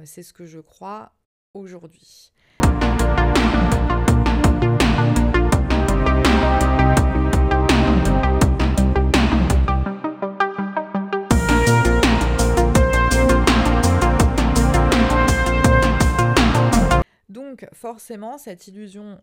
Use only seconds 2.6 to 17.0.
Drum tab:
CC |----------------|----------------|----------------|x---------------|
HH |x-x-x-x-x-x-x-x-|x-x-x-x-x-x-x-x-|x-x-x-x---------|xxoxxxoxxxoxxxox|
SH |----------------|----------------|----------------|xxxxxxxxxxxxxxxx|
SD |-o--o----o--o---|-o--o-------o---|-o--o-----------|-o--o-------o---|
T2 |-----o----------|-------------o--|-----o----------|o---------------|
BD |o-----o-o-o-----|o-------o-o-----|o-----o---------|o-------o-------|

CC |----------------|
HH |xxoxxxoxxxoxxxox|
SH |xxxxxxxxxxxxxxxx|
SD |-o--o----o--o---|
T2 |--------------o-|
BD |o-----o-o-o-----|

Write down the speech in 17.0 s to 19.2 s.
Donc forcément, cette illusion